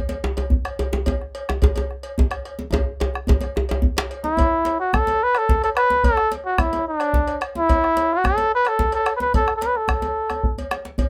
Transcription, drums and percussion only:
0.09 cowbell, djembe slap, djembe tone
0.24 bombo rim, djembe tone
0.37 cowbell, djembe tone
0.50 bombo low, djembe bass
0.65 bombo rim, cowbell
0.79 bombo rim, cowbell, djembe tone
0.93 djembe slap, djembe tone
1.06 bombo low, cowbell, djembe tone, djembe bass
1.21 bombo rim
1.35 cowbell
1.49 bombo rim, djembe slap, djembe tone
1.62 bombo low, cowbell, djembe slap, djembe tone, djembe bass
1.76 cowbell, djembe tone
1.78 djembe tone
1.91 bombo rim
2.03 cowbell
2.18 bombo low, djembe tone, djembe bass
2.31 bombo rim, cowbell
2.45 bombo rim, cowbell
2.59 djembe slap, djembe tone
2.73 bombo low, cowbell, djembe tone, djembe bass
3.00 bombo rim, cowbell, djembe tone
3.14 bombo rim, djembe slap
3.27 bombo low, cowbell, djembe tone, djembe bass
3.41 bombo rim, cowbell, djembe slap, djembe tone
3.55 bombo rim, djembe slap, djembe tone
3.69 cowbell, djembe tone
3.82 bombo low, djembe bass
3.97 bombo rim, cowbell, djembe slap
4.11 cowbell
4.24 djembe slap, djembe tone
4.37 bombo low, cowbell, djembe bass
4.65 cowbell, djembe slap
4.93 bombo rim, bombo low, cowbell, djembe bass
5.07 cowbell, djembe slap, djembe tone
5.35 bombo rim, cowbell
5.49 bombo low, djembe slap, djembe bass
5.63 bombo rim, cowbell
5.77 bombo rim, cowbell
5.90 djembe slap, djembe tone
6.04 bombo low, cowbell, djembe bass
6.17 bombo rim
6.32 cowbell, djembe slap
6.58 bombo rim, bombo low, cowbell, djembe bass
6.73 cowbell, djembe slap, djembe tone
7.00 bombo rim, cowbell
7.13 bombo low, djembe slap, djembe bass
7.28 bombo rim, cowbell
7.41 bombo rim, cowbell
7.55 djembe slap, djembe tone
7.69 bombo low, cowbell, djembe bass
7.84 bombo rim
7.97 cowbell, djembe slap
8.24 bombo rim, bombo low, cowbell, djembe bass
8.38 cowbell, djembe slap, djembe tone
8.65 bombo rim, cowbell
8.79 bombo low, djembe slap, djembe bass
8.92 bombo rim, cowbell
9.06 bombo rim, cowbell
9.20 djembe slap, djembe tone
9.34 bombo low, cowbell, djembe bass
9.48 bombo rim
9.61 cowbell, djembe slap
9.75 bombo rim, djembe slap
9.88 bombo rim, bombo low, cowbell, djembe slap, djembe bass
10.02 cowbell, djembe slap, djembe tone
10.30 bombo rim, cowbell, djembe bass
10.43 bombo low, djembe bass
10.58 cowbell, djembe bass
10.71 bombo rim, cowbell, djembe slap
10.85 bombo rim, djembe slap
10.98 bombo low, cowbell, djembe bass

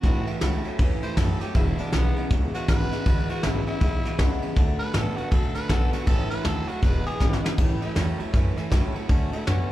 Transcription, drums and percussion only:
0.03 kick, snare, ride
0.27 ride
0.41 snare, ride
0.65 ride
0.79 kick, ride
1.03 ride
1.17 kick, snare, ride
1.41 snare, ride
1.55 kick, snare, ride
1.78 ride
1.92 snare, ride
2.16 ride
2.31 kick, snare, ride
2.54 snare, ride
2.68 kick, snare, ride
2.92 snare, ride
3.06 kick, ride
3.29 ride
3.43 snare, ride
3.67 ride
3.81 kick, snare, ride
4.05 snare, ride
4.19 kick, snare, ride
4.42 ride
4.56 kick, ride
4.80 ride
4.94 snare, ride
5.17 ride
5.32 kick, ride
5.55 snare, ride
5.69 kick, snare, ride
5.93 snare, ride
6.07 kick, ride
6.31 ride
6.45 snare, ride
6.68 ride
6.83 kick, snare, ride
7.06 ride
7.21 kick, snare
7.33 snare
7.46 snare
7.58 kick, snare, crash
7.82 ride
7.96 snare, ride
8.20 ride
8.34 kick, snare, ride
8.57 snare, ride
8.72 kick, snare, ride
8.95 ride
9.09 kick, ride
9.33 ride
9.47 snare, ride

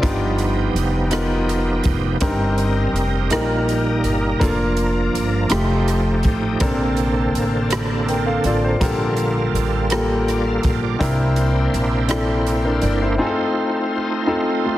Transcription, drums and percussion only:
0.03 kick, closed hi-hat
0.38 closed hi-hat
0.76 closed hi-hat
1.11 cross-stick, closed hi-hat
1.49 cross-stick, closed hi-hat
1.84 kick, closed hi-hat
2.21 kick, closed hi-hat
2.58 closed hi-hat
2.96 closed hi-hat
3.30 cross-stick, closed hi-hat
3.69 closed hi-hat
4.04 closed hi-hat
4.41 kick, closed hi-hat
4.77 closed hi-hat
5.15 closed hi-hat
5.50 cross-stick, closed hi-hat
5.88 cross-stick, closed hi-hat
6.23 kick, closed hi-hat
6.60 kick, closed hi-hat
6.97 closed hi-hat
7.35 closed hi-hat
7.70 cross-stick, closed hi-hat
8.08 closed hi-hat
8.44 closed hi-hat
8.81 kick, closed hi-hat
9.17 closed hi-hat
9.55 closed hi-hat
9.90 cross-stick, closed hi-hat
10.28 cross-stick, closed hi-hat
10.63 kick, closed hi-hat
11.01 kick, closed hi-hat
11.36 closed hi-hat
11.74 closed hi-hat
12.09 cross-stick, closed hi-hat
12.46 closed hi-hat
12.81 closed hi-hat

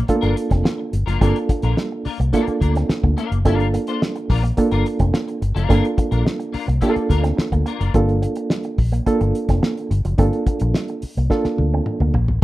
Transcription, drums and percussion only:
0.08 kick, closed hi-hat
0.23 closed hi-hat
0.37 closed hi-hat
0.51 kick, snare, closed hi-hat
0.65 snare
0.93 closed hi-hat
1.08 closed hi-hat
1.21 kick, closed hi-hat
1.36 closed hi-hat
1.49 kick, closed hi-hat
1.62 closed hi-hat
1.77 snare
2.05 open hi-hat
2.21 closed hi-hat
2.33 kick, closed hi-hat
2.47 closed hi-hat
2.61 kick, closed hi-hat
2.75 snare, closed hi-hat
2.89 snare
3.04 kick
3.18 closed hi-hat
3.32 closed hi-hat
3.45 kick, closed hi-hat
3.60 closed hi-hat
3.74 closed hi-hat
3.87 closed hi-hat
4.02 snare
4.15 closed hi-hat
4.30 kick, open hi-hat
4.45 closed hi-hat
4.57 kick, closed hi-hat
4.71 closed hi-hat
4.86 closed hi-hat
4.99 kick, closed hi-hat
5.14 snare
5.28 closed hi-hat
5.42 closed hi-hat
5.56 closed hi-hat
5.70 kick, closed hi-hat
5.85 closed hi-hat
5.98 kick, closed hi-hat
6.12 closed hi-hat
6.27 snare
6.40 closed hi-hat
6.54 open hi-hat
6.69 closed hi-hat
6.82 kick, closed hi-hat
6.96 closed hi-hat
7.10 kick, closed hi-hat
7.24 snare, closed hi-hat
7.38 snare
7.52 kick, closed hi-hat
7.66 closed hi-hat
7.81 closed hi-hat
7.94 kick, closed hi-hat
8.09 closed hi-hat
8.23 closed hi-hat
8.35 closed hi-hat
8.50 snare
8.64 closed hi-hat
8.78 kick, open hi-hat
8.94 closed hi-hat
9.06 kick, closed hi-hat
9.21 closed hi-hat
9.35 closed hi-hat
9.49 kick, snare, closed hi-hat
9.63 snare
9.77 closed hi-hat
9.91 closed hi-hat
10.05 closed hi-hat
10.18 kick, closed hi-hat
10.33 closed hi-hat
10.47 kick, closed hi-hat
10.60 closed hi-hat
10.74 snare
10.88 closed hi-hat
11.02 open hi-hat
11.17 closed hi-hat
11.30 kick, snare
11.44 snare
11.58 high tom
11.86 mid tom
12.00 mid tom
12.14 floor tom
12.28 floor tom

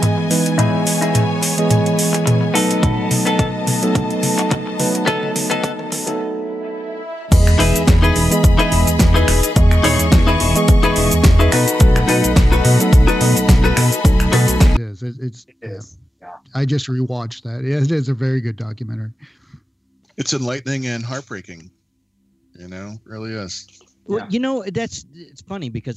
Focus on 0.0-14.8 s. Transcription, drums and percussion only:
0.03 closed hi-hat, mid tom
0.31 open hi-hat
0.46 closed hi-hat
0.59 closed hi-hat, mid tom
0.87 open hi-hat
1.02 closed hi-hat
1.15 closed hi-hat, mid tom
1.43 open hi-hat
1.58 closed hi-hat
1.71 closed hi-hat, mid tom
1.86 closed hi-hat
1.99 open hi-hat
2.14 closed hi-hat
2.27 closed hi-hat, mid tom
2.55 open hi-hat
2.71 closed hi-hat
2.83 kick, closed hi-hat, mid tom
3.11 open hi-hat, mid tom
3.27 closed hi-hat
3.39 kick, closed hi-hat, mid tom
3.67 open hi-hat, mid tom
3.83 closed hi-hat
3.95 kick, closed hi-hat, mid tom
4.10 closed hi-hat
4.23 open hi-hat, mid tom
4.38 closed hi-hat
4.51 kick, closed hi-hat, mid tom
4.80 open hi-hat, mid tom
4.95 closed hi-hat
5.08 kick, closed hi-hat, mid tom
5.23 mid tom
5.36 open hi-hat, mid tom
5.51 closed hi-hat, mid tom
5.64 kick, closed hi-hat, mid tom
5.79 mid tom
5.92 open hi-hat, mid tom
6.07 closed hi-hat, mid tom
7.32 kick, closed hi-hat, crash, shaker
7.47 finger snap, shaker
7.60 open hi-hat
7.76 closed hi-hat, shaker
7.88 kick, snare, closed hi-hat, shaker
8.04 shaker
8.16 open hi-hat
8.32 closed hi-hat, shaker
8.44 kick, closed hi-hat, shaker
8.59 closed hi-hat, shaker
8.72 open hi-hat
8.87 closed hi-hat, shaker
8.99 kick, snare, closed hi-hat, shaker
9.16 shaker
9.28 finger snap, open hi-hat
9.43 closed hi-hat, shaker
9.56 kick, closed hi-hat, shaker
9.71 finger snap, shaker
9.84 open hi-hat
9.99 closed hi-hat, shaker
10.12 kick, snare, closed hi-hat, shaker
10.28 shaker
10.40 open hi-hat
10.55 closed hi-hat, shaker
10.68 kick, closed hi-hat, shaker
10.83 closed hi-hat, shaker
10.96 open hi-hat
11.11 closed hi-hat, shaker
11.24 kick, snare, closed hi-hat, shaker
11.40 shaker
11.52 finger snap, open hi-hat
11.68 closed hi-hat, shaker
11.80 kick, closed hi-hat, shaker
11.96 finger snap, shaker
12.09 open hi-hat
12.24 closed hi-hat, shaker
12.36 kick, snare, closed hi-hat, shaker
12.53 shaker
12.65 open hi-hat
12.80 closed hi-hat, shaker
12.93 kick, closed hi-hat, shaker
13.08 closed hi-hat, shaker
13.21 open hi-hat
13.37 closed hi-hat, shaker
13.49 kick, snare, closed hi-hat, shaker
13.65 shaker
13.77 finger snap, open hi-hat
13.92 closed hi-hat, shaker
14.05 kick, closed hi-hat, shaker
14.20 finger snap, shaker
14.33 open hi-hat
14.48 closed hi-hat, shaker
14.60 kick, snare, closed hi-hat, shaker

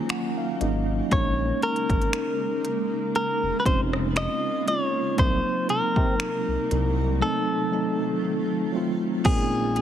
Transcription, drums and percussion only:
0.09 finger snap, closed hi-hat
0.61 closed hi-hat
1.11 kick, closed hi-hat
1.62 closed hi-hat
1.76 closed hi-hat
1.90 kick, closed hi-hat
2.02 closed hi-hat
2.13 finger snap, closed hi-hat
2.65 closed hi-hat
3.15 closed hi-hat
3.65 kick, closed hi-hat
3.93 cross-stick
4.16 finger snap, closed hi-hat
4.68 closed hi-hat
5.18 kick, closed hi-hat
5.69 closed hi-hat
5.96 kick
6.20 finger snap, closed hi-hat
6.71 closed hi-hat
9.25 kick, closed hi-hat, crash
9.76 closed hi-hat

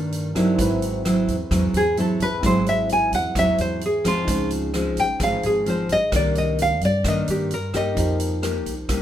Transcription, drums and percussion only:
0.12 closed hi-hat
0.35 kick, cross-stick, closed hi-hat
0.59 kick, closed hi-hat
0.82 closed hi-hat
1.05 cross-stick, closed hi-hat
1.28 kick, closed hi-hat
1.51 kick, cross-stick, closed hi-hat
1.74 closed hi-hat
1.97 closed hi-hat
2.20 kick, closed hi-hat
2.43 kick, cross-stick, closed hi-hat
2.66 closed hi-hat
2.89 closed hi-hat
3.12 kick, closed hi-hat
3.35 kick, cross-stick, closed hi-hat
3.58 closed hi-hat
3.81 closed hi-hat
4.05 kick, cross-stick, closed hi-hat
4.28 kick, closed hi-hat
4.50 closed hi-hat
4.74 cross-stick, closed hi-hat
4.97 kick, closed hi-hat
5.20 kick, cross-stick, closed hi-hat
5.43 closed hi-hat
5.66 closed hi-hat
5.89 kick, closed hi-hat
6.12 kick, cross-stick, closed hi-hat
6.35 closed hi-hat
6.58 closed hi-hat
6.81 kick, closed hi-hat
7.04 kick, cross-stick, closed hi-hat
7.28 closed hi-hat
7.51 closed hi-hat
7.74 kick, cross-stick, closed hi-hat
7.97 kick, closed hi-hat
8.20 closed hi-hat
8.43 cross-stick, closed hi-hat
8.66 kick, closed hi-hat
8.89 kick, cross-stick, closed hi-hat

